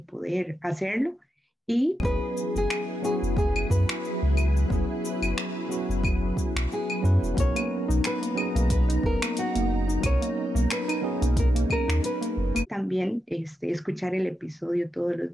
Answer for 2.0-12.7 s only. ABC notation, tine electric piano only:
X:1
M:4/4
L:1/8
Q:"Swing 16ths" 1/4=90
K:B
V:1 name="Tine electric piano"
[F,B,CEG]3 [F,B,CEF] z4 | [F,B,CEG]3 [F,B,CEF] z3 [F,B,CEB] | [F,B,CDA]3 [F,B,CDG] z4 | [F,B,CDA]3 [F,B,CDG] z4 |]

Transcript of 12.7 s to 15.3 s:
también este, escuchar el episodio todos los